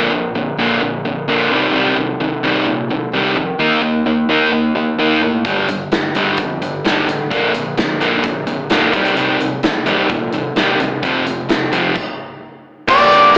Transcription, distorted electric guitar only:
0.00 0.10 A#2 medium
0.00 0.10 D3 medium
0.00 0.11 A#3 medium
0.12 0.33 A#2 medium
0.12 0.33 D3 medium
0.35 0.56 A#2 medium
0.35 0.56 D3 medium
0.59 0.80 A#2 medium
0.59 0.80 D3 medium
0.59 0.81 A#3 medium
0.82 1.02 A#2 medium
0.82 1.03 D3 medium
1.05 1.26 A#2 medium
1.05 1.26 D3 medium
1.28 1.50 A#2 medium
1.28 1.50 D3 medium
1.28 1.50 A#3 medium
1.51 1.73 C3 medium
1.51 1.73 D#3 medium
1.51 1.73 G3 medium
1.74 1.96 C3 medium
1.74 1.96 D#3 medium
1.74 1.97 G3 medium
1.98 2.18 C3 medium
1.98 2.18 D#3 medium
2.20 2.41 C3 medium
2.20 2.41 D#3 medium
2.43 2.65 C3 medium
2.43 2.65 D#3 medium
2.43 2.66 G3 medium
2.67 2.88 C3 medium
2.67 2.88 D#3 medium
2.90 3.11 C3 medium
2.90 3.11 D#3 medium
3.14 3.35 C3 medium
3.14 3.35 D#3 medium
3.14 3.36 G3 medium
3.37 3.57 C3 medium
3.37 3.58 D#3 medium
3.59 3.81 D#3 medium
3.59 3.81 A#3 medium
3.59 3.82 D#4 medium
3.83 4.04 D#3 medium
3.83 4.04 A#3 medium
4.06 4.27 D#3 medium
4.06 4.27 A#3 medium
4.29 4.51 D#3 medium
4.29 4.51 A#3 medium
4.29 4.51 D#4 medium
4.52 4.73 D#3 medium
4.52 4.73 A#3 medium
4.75 4.96 D#3 medium
4.75 4.96 A#3 medium
4.99 5.21 D#3 medium
4.99 5.21 A#3 medium
4.99 5.21 D#4 medium
5.22 5.43 D#3 medium
5.22 5.43 A#3 medium
5.45 5.67 G2 medium
5.45 5.67 D3 medium
5.45 5.67 G3 medium
5.68 5.89 G2 medium
5.68 5.89 D3 medium
5.92 6.13 G2 medium
5.92 6.13 D3 medium
6.15 6.37 G2 medium
6.15 6.37 D3 medium
6.15 6.38 G3 medium
6.39 6.59 G2 medium
6.39 6.60 D3 medium
6.62 6.82 G2 soft
6.62 6.83 D3 medium
6.85 7.06 G2 medium
6.85 7.07 D3 medium
6.85 7.07 G3 medium
7.07 7.29 G2 medium
7.07 7.29 D3 medium
7.30 7.53 A#2 medium
7.30 7.53 D3 medium
7.30 7.53 A#3 medium
7.54 7.75 A#2 medium
7.54 7.75 D3 medium
7.77 7.98 A#2 medium
7.77 7.99 D3 medium
8.01 8.22 A#2 medium
8.01 8.23 D3 medium
8.01 8.23 A#3 medium
8.24 8.45 A#2 medium
8.24 8.45 D3 medium
8.47 8.68 A#2 medium
8.47 8.68 D3 medium
8.70 8.92 A#2 medium
8.70 8.92 D3 medium
8.70 8.93 A#3 medium
8.93 9.15 C3 medium
8.93 9.15 D#3 medium
8.93 9.16 G3 loud
9.16 9.38 C3 medium
9.16 9.39 D#3 medium
9.16 9.39 G3 medium
9.40 9.61 C3 medium
9.40 9.61 D#3 medium
9.63 9.84 C3 medium
9.63 9.84 D#3 medium
9.86 10.08 C3 medium
9.86 10.08 D#3 medium
9.86 10.09 G3 medium
10.10 10.31 C3 medium
10.10 10.31 D#3 medium
10.34 10.54 C3 medium
10.34 10.55 D#3 medium
10.56 10.78 C3 medium
10.56 10.78 D#3 medium
10.56 10.79 G3 medium
10.80 11.01 C3 medium
10.80 11.01 D#3 medium
11.02 11.25 F2 medium
11.02 11.25 C3 medium
11.02 11.25 F3 medium
11.26 11.47 F2 medium
11.26 11.47 C3 medium
11.49 11.70 F2 medium
11.49 11.70 C3 medium
11.72 11.94 F2 medium
11.72 11.94 C3 medium
11.72 11.95 F3 medium
12.88 13.37 G2 loud
12.88 13.37 D3 loud
12.88 13.37 G3 loud
12.88 13.37 A#3 loud
12.88 13.37 D4 medium
12.88 13.37 G4 loud

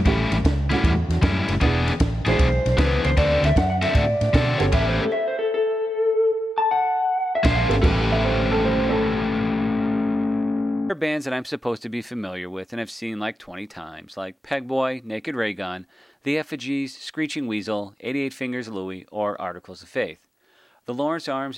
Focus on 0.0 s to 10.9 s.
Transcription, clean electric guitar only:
0.00 0.33 C#5 medium
2.28 2.78 C5 medium
2.78 3.02 B4 medium
3.05 3.17 C5 medium
3.18 3.44 D5 loud
3.45 3.57 E5 loud
3.57 3.69 F#5 medium
3.70 3.75 F#5 medium
3.83 3.94 E5 medium
3.94 4.61 D5 medium
4.58 4.88 C#5 medium
4.74 4.86 E5 loud
4.88 5.01 C5 medium
5.01 5.12 A4 medium
5.12 5.24 E5 loud
5.28 5.38 C5 medium
5.39 5.51 A4 medium
5.54 6.28 A4 medium
6.58 6.68 A5 loud
6.71 7.32 F#5 loud
7.35 7.46 E5 medium
7.48 7.72 F5 medium

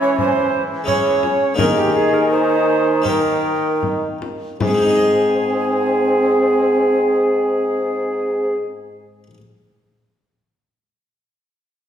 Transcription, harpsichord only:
0.00 1.23 E3 medium
0.00 0.81 G#3 medium
0.00 0.82 C#4 medium
0.00 0.83 G#4 medium
0.84 1.54 G#3 medium
0.84 1.55 C#4 medium
0.84 1.55 G#4 medium
1.54 4.18 D#3 medium
1.54 2.99 A#3 medium
1.54 2.99 D#4 medium
1.54 3.00 G#4 medium
3.02 4.55 A#3 medium
3.02 4.56 D#4 medium
3.02 4.56 G4 medium
4.61 9.23 G#2 medium
4.67 9.27 G#3 medium
4.74 9.30 C4 medium
4.82 9.34 D#4 medium
4.88 9.37 G#4 medium
4.96 9.41 D#5 medium

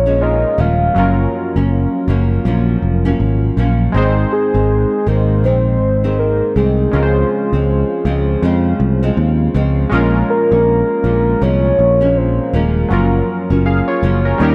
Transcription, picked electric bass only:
0.00 0.44 A#1 medium
0.58 0.88 D#1 medium
0.96 1.26 F#1 loud
1.56 1.86 F#1 medium
2.08 2.38 F#1 medium
2.45 2.75 A#1 medium
2.82 3.12 F1 medium
3.20 3.50 G#1 medium
3.57 3.87 A#1 medium
3.94 4.24 G#1 loud
4.54 4.84 G#1 medium
5.07 5.44 G#1 medium
5.44 5.81 A#1 medium
5.81 6.41 G#1 medium
6.56 6.86 C2 medium
6.93 7.23 C#2 medium
7.53 7.83 C#2 medium
8.05 8.35 C#2 medium
8.42 8.72 F2 medium
8.80 9.10 C2 medium
9.17 9.47 D#2 medium
9.55 9.85 C#2 medium
9.92 10.22 A#1 loud
10.52 10.82 A#1 medium
11.04 11.34 A#1 medium
11.42 11.71 C2 medium
11.79 12.39 A#1 medium
12.54 12.83 D#1 medium
12.91 13.21 F#1 medium
13.50 13.80 F#1 medium
14.03 14.33 F#1 medium
14.40 14.55 D#2 medium

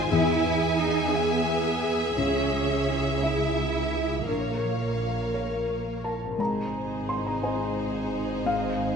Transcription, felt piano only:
0.00 0.14 G#2 medium
0.00 0.14 G#4 soft
0.00 0.14 C5 medium
0.12 2.14 E2 medium
1.15 2.14 G#4 soft
1.15 2.14 E5 soft
2.18 4.24 C#2 soft
3.22 4.24 G#4 soft
3.22 4.24 E5 soft
4.28 6.36 A#1 soft
5.34 6.35 A#4 soft
5.34 6.35 C#5 soft
6.04 6.37 A5 soft
6.38 7.40 G#2 soft
6.38 7.05 A#5 medium
7.09 7.25 C6 medium
7.27 7.42 A#5 medium
7.43 8.42 C4 soft
7.43 8.42 C5 soft
7.43 8.42 D#5 soft
7.43 8.42 G#5 medium
8.46 8.96 G#2 soft
8.46 8.96 F5 medium

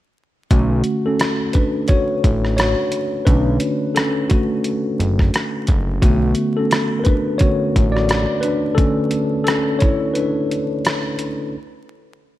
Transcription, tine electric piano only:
0.51 1.50 D3 medium
0.51 1.03 A3 medium
0.51 1.06 C#4 medium
0.51 1.08 F#4 loud
1.06 1.51 C#4 medium
1.06 1.56 A4 medium
1.54 1.71 D4 medium
1.54 1.69 B4 medium
1.89 2.54 F#4 medium
1.89 2.55 C#5 loud
2.57 3.23 F#4 medium
2.57 3.28 C#5 medium
3.25 4.26 D3 medium
3.25 4.26 A3 soft
3.25 3.96 C#4 medium
3.25 3.92 D4 medium
3.25 3.97 B4 medium
3.95 4.28 C#4 medium
3.95 4.31 A4 medium
4.29 5.30 A3 medium
4.29 5.29 F#4 medium
6.02 7.39 D3 medium
6.02 6.54 A3 medium
6.02 8.75 B3 medium
6.02 6.59 F#4 medium
6.56 6.98 C#4 medium
6.56 7.01 A4 medium
6.99 7.05 A#4 medium
7.04 7.38 D4 medium
7.04 7.40 B4 medium
7.38 7.71 D3 soft
7.38 7.71 A3 soft
7.38 7.71 C#4 medium
7.38 7.92 F#4 medium
7.38 7.96 C#5 medium
7.92 8.40 F#4 medium
7.92 8.44 D5 medium
8.41 8.76 D4 medium
8.41 8.74 B4 medium
8.75 9.26 D3 medium
8.75 9.26 A3 soft
8.75 9.43 C#4 medium
8.75 9.41 A4 loud
9.44 9.79 C#4 medium
9.44 9.81 A4 medium
9.79 10.14 E4 medium
9.79 10.12 C#5 medium
10.14 11.16 D4 medium
10.14 11.14 B4 medium

